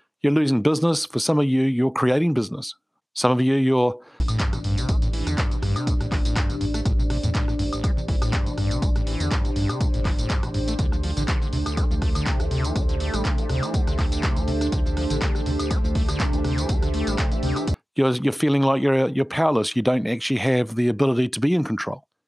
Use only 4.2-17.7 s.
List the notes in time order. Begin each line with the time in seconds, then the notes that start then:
Already playing: A1 D4 G4 C5 D5
4.28 A2, closed hi-hat, tambourine, high woodblock
4.40 G2, kick, clap, closed hi-hat, tambourine
4.53 A1 C3, cross-stick, closed hi-hat, tambourine
4.64 G2, open hi-hat
4.78 C3, closed hi-hat, tambourine
4.89 A1 A3, kick, cross-stick, closed hi-hat, tambourine
5.02 A2, closed hi-hat, tambourine
5.13 E3, open hi-hat
5.27 E2 D3, cross-stick, closed hi-hat, tambourine
5.38 G2, kick, clap, closed hi-hat, tambourine
5.51 C3, closed hi-hat, tambourine
5.62 A1 G2, cross-stick, open hi-hat
5.76 C3, closed hi-hat, tambourine, high woodblock
5.87 A2, kick, closed hi-hat, tambourine
6.00 A1 A2, cross-stick, closed hi-hat, tambourine
6.12 E3, kick, clap, open hi-hat, high woodblock
6.25 A2, closed hi-hat, tambourine
6.36 G2, kick, cross-stick, clap, closed hi-hat, tambourine
6.50 A1 C3, closed hi-hat, tambourine
6.61 G2, open hi-hat
6.74 A3, cross-stick, closed hi-hat, tambourine
6.85 A1 A2, kick, closed hi-hat, tambourine
6.99 C3, tambourine
7.10 C3, cross-stick, open hi-hat
7.23 E2 A2, closed hi-hat, tambourine
7.35 A2, kick, clap, closed hi-hat, tambourine
7.48 A2, cross-stick, tambourine
7.59 A1 G2, open hi-hat
7.73 A1, closed hi-hat, tambourine, high woodblock
7.84 A3, kick, cross-stick, closed hi-hat, tambourine, high woodblock
7.97 A1 C3, tambourine
8.08 E3, kick, open hi-hat
8.22 A2, cross-stick, closed hi-hat, tambourine, high woodblock
8.33 G2, kick, clap, closed hi-hat, tambourine
8.46 A1 C3, closed hi-hat, tambourine
8.57 G2, cross-stick, open hi-hat
8.71 C3, closed hi-hat, tambourine
8.82 A1 A3, kick, closed hi-hat, tambourine
8.96 A2, cross-stick, closed hi-hat, tambourine
9.07 E3, open hi-hat
9.20 E2 D3, closed hi-hat, tambourine
9.31 G2, kick, cross-stick, clap, closed hi-hat, tambourine
9.45 C3, closed hi-hat, tambourine
9.56 A1 G2, open hi-hat
9.69 C3, cross-stick, closed hi-hat, tambourine, high woodblock
9.81 A2, kick, closed hi-hat, tambourine
9.94 G1 A2, closed hi-hat, tambourine
10.05 E3, kick, cross-stick, clap, open hi-hat, high woodblock
10.19 A2, closed hi-hat, tambourine
10.30 G2, kick, clap, closed hi-hat, tambourine
10.43 A1 C3, cross-stick, closed hi-hat, tambourine
10.54 G2, open hi-hat
10.68 A3, closed hi-hat, tambourine
10.79 D2 D3 A3 A4, kick, closed hi-hat, tambourine
10.92 F3, cross-stick, tambourine
10.96 E5
11.03 F3, open hi-hat
11.17 A1 D3, closed hi-hat, tambourine
11.28 D3, kick, cross-stick, clap, closed hi-hat, tambourine
11.42 D3, tambourine
11.53 D2 C3, open hi-hat
11.66 D2, cross-stick, closed hi-hat, tambourine, high woodblock
11.77 D4, kick, closed hi-hat, tambourine, high woodblock
11.91 D2 F3, tambourine
12.02 A3, kick, cross-stick, open hi-hat
12.15 D3, closed hi-hat, tambourine, high woodblock
12.26 C3, kick, clap, closed hi-hat, tambourine
12.40 D2 F3, cross-stick, closed hi-hat, tambourine
12.51 C3, open hi-hat
12.64 E3, closed hi-hat, tambourine
12.76 D2 D4, kick, cross-stick, closed hi-hat, tambourine
12.89 D3, closed hi-hat, tambourine
13.00 A3, open hi-hat
13.14 A1 G3, cross-stick, closed hi-hat, tambourine
13.25 C3, kick, clap, closed hi-hat, tambourine
13.38 F3, closed hi-hat, tambourine
13.49 D2 C3, cross-stick, open hi-hat
13.63 E3, closed hi-hat, tambourine, high woodblock
13.74 D3, kick, closed hi-hat, tambourine
13.87 D2 D3, cross-stick, closed hi-hat, tambourine
13.99 A3, kick, clap, open hi-hat, high woodblock
14.12 D3, closed hi-hat, tambourine
14.23 C3, kick, cross-stick, clap, closed hi-hat, tambourine
14.36 D2 F3, closed hi-hat, tambourine
14.48 C3, open hi-hat
14.61 D4, cross-stick, closed hi-hat, tambourine
14.72 D2 D3, kick, closed hi-hat, tambourine
14.86 F3, tambourine
14.97 F3, cross-stick, open hi-hat
15.10 A1 D3, closed hi-hat, tambourine
15.22 D3, kick, clap, closed hi-hat, tambourine
15.35 D3, cross-stick, tambourine
15.46 D2 C3, open hi-hat
15.59 D2, closed hi-hat, tambourine, high woodblock
15.71 D4, kick, cross-stick, closed hi-hat, tambourine, high woodblock
15.84 D2 F3, tambourine
15.95 A3, kick, open hi-hat
16.09 D3, cross-stick, closed hi-hat, tambourine, high woodblock
16.20 C3, kick, clap, closed hi-hat, tambourine
16.33 D2 F3, closed hi-hat, tambourine
16.44 C3, cross-stick, open hi-hat
16.58 E3, closed hi-hat, tambourine
16.69 D2 D4, kick, closed hi-hat, tambourine
16.82 D3, cross-stick, closed hi-hat, tambourine
16.94 A3, open hi-hat
17.07 A1 G3, closed hi-hat, tambourine
17.18 C3, kick, cross-stick, clap, closed hi-hat, tambourine
17.32 F3, closed hi-hat, tambourine
17.43 D2 C3, open hi-hat
17.56 E3, cross-stick, closed hi-hat, tambourine, high woodblock
17.67 D3, kick, closed hi-hat, tambourine